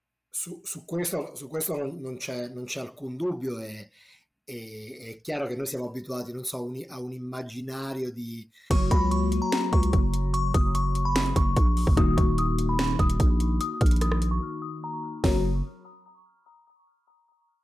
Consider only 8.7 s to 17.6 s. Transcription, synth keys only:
8.70 F#3 A#3 F#4 C#5
11.96 D#3 A#3 D#4 F#4
15.24 F#3 F#4 A#4 C#5

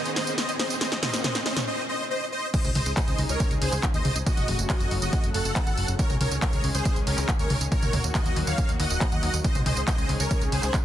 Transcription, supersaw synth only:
0.16 C5 D#5
0.38 C5 D#5
0.59 C5 D#5
0.81 C5 D#5
1.02 C5 D#5
1.24 C5 D#5
1.46 C5 D#5
1.67 C5 D#5
1.89 C5 D#5
2.10 C5 D#5
2.32 C5 D#5
2.54 C5 D#5
2.75 C5 D#5
2.97 C5 D#5
3.29 A#4 C#5
3.62 G#4 C5
3.94 C5 D#5
4.26 F#4 D#5
4.70 F#4 D#5
5.02 F#4 D#5
5.34 A4 F#5
5.99 A#4 C#5
6.20 A#4 C#5
6.42 A#4 C#5
6.74 G#4 C5
7.07 C#4 A#4
7.39 A#4 C#5
7.72 A#4 C#5
8.15 F#4 D#5
8.47 C#5 F5
8.80 D#5 F#5
9.44 C5 D#5
9.66 C5 D#5
9.88 C5 D#5
10.20 A#4 C#5
10.52 G#4 C5

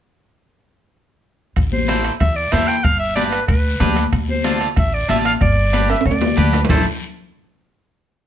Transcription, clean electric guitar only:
1.88 E4 A4 C5
2.52 E4 A4 C5
3.16 D4 G4 B4
3.80 D4 G4 B4
4.44 D4 F4 A4
5.08 D4 F4 A4
5.73 D4 G4 B4
6.37 D4 G4 B4
6.69 E4 A4 C5

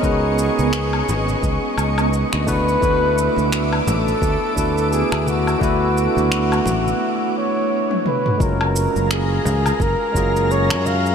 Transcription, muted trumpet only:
0.05 G#4
2.48 B4
3.88 A4
4.92 G#4
5.28 F#4
7.37 C#5
8.07 B4
8.41 A#4
9.13 G#4
9.82 A#4
10.52 C#5
10.87 F5

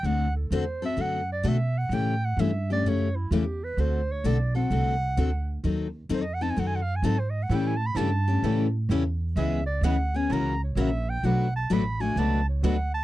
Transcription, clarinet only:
0.06 F#5
0.36 A4
0.53 C5
0.86 E5
1.01 F#5
1.32 D5
1.48 E5
1.78 F#5
1.94 G5
2.25 F#5
2.40 E5
2.72 D5
2.89 C#5
3.16 E4
3.32 G4
3.64 B4
3.80 C5
4.12 C#5
4.26 D5
4.56 F#5
6.14 C5
6.22 D#5
6.34 F#5
6.43 A5
6.51 G#5
6.59 F#5
6.67 G#5
6.76 F#5
6.82 F5
6.96 G#5
7.05 A5
7.19 C5
7.30 D#5
7.43 F#5
7.55 G5
7.67 G#5
7.77 A5
7.86 B5
7.97 A5
9.37 E5
9.66 D5
9.84 F#5
10.16 G#5
10.33 A#5
10.64 C#5
10.80 E5
11.10 G5
11.25 F#5
11.56 A5
11.73 B5
12.01 G#5
12.19 A5
12.49 C#5
12.64 F#5
12.94 A5

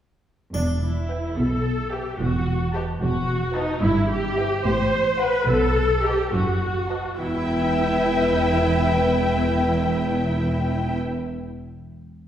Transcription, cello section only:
0.54 E2
1.37 B2
2.20 E2
3.02 E2
3.83 G2
4.65 A2
5.48 B2
6.33 F#2
7.19 E2

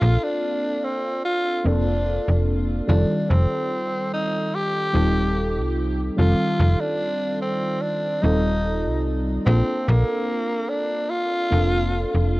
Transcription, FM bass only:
0.02 A#1
1.66 F1
2.28 F1
2.89 F1
3.30 F1
4.94 D#1
5.57 C2
6.18 F1
6.59 F1
8.24 D#1
8.86 C2
9.46 A#1
9.88 A#1
11.52 F1
12.15 F1

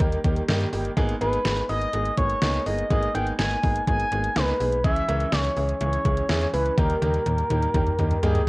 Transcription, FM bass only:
0.00 D#2
0.24 D#2
0.49 G2
0.73 G1
0.97 G#1
1.21 G#1
1.45 G#1
1.70 G#1
1.94 G#1
2.18 G#1
2.42 C#2
2.66 G1
2.91 G#1
3.15 G#1
3.39 G#1
3.63 G#1
3.87 G#1
4.12 G#1
4.36 C#2
4.60 B1
4.84 C#2
5.08 C#2
5.32 C#2
5.57 C#2
5.81 C#2
6.05 C#2
6.29 E2
6.53 C#2
6.78 D#2
7.02 D#2
7.26 D#2
7.50 D#2
7.74 D#2
7.99 D#2
8.23 G2

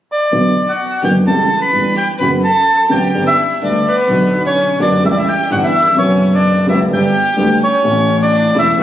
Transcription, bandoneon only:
0.12 D5
0.69 F#5
1.05 G5
1.27 A5
1.62 B5
1.97 G5
2.20 B5
2.44 A5
2.91 G5
3.27 E5
3.63 D5
3.88 B4
4.46 C#5
4.82 D5
5.06 E5
5.12 D5
5.17 E5
5.29 G5
5.52 F#5
5.64 E5
5.98 C#5
6.35 D5
6.69 E5
6.93 G5
7.63 C#5
8.23 D5
8.59 E5

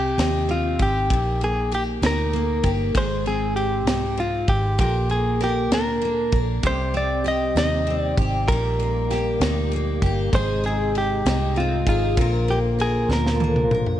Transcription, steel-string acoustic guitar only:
Already playing: C3 C4 G4
0.18 D#4
0.49 C4
0.80 G4
1.11 A#2
1.41 A#3
1.72 G4
2.02 D#4
2.33 A#3
2.64 G4
2.94 G#2 G#4
3.26 C4
3.87 D#4
4.17 C4
4.78 A#2 A#4
5.09 A#3
5.41 A#4
5.72 D4
6.02 A#3
6.33 A#4
6.63 C3 G4
6.94 C4
7.24 G4
7.56 D#4
7.87 C4
8.19 G4
8.49 A#2 G4
8.80 A#3
9.10 G4
9.41 D#4
9.73 A#3
10.03 G4
10.33 G#2 G#4
10.65 C4
11.26 D#4
11.57 C4
11.87 G#4
12.18 A#2 A#4
12.48 A#3
12.79 A#4
13.10 D4
13.40 A#3
13.71 A#4

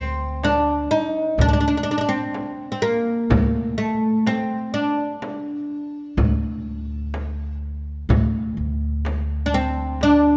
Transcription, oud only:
Already playing: C4
0.44 D4
0.91 D#4
1.41 D4
1.49 D4
1.53 D4
1.60 D4
1.68 D4
1.77 D4
1.83 D4
1.91 D4
1.98 D4
2.09 C4
2.72 C4
2.82 A#3
3.78 A3
4.27 C4
4.74 D4
9.46 D4
9.54 C4
10.03 D4

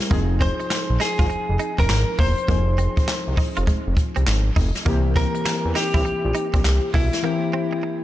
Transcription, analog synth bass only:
0.11 F1
0.90 A#1
1.19 G#1
1.30 F1
1.49 F1
1.79 F1
1.90 G#1
2.19 E1
2.49 F1
3.28 C2
3.57 F1
3.67 F1
3.87 F1
4.17 C2
4.27 G#1
4.57 F1
4.86 C2
5.65 E2
5.94 C2
6.06 A#1
6.25 A#1
6.54 A#1
6.65 C2
6.94 B1

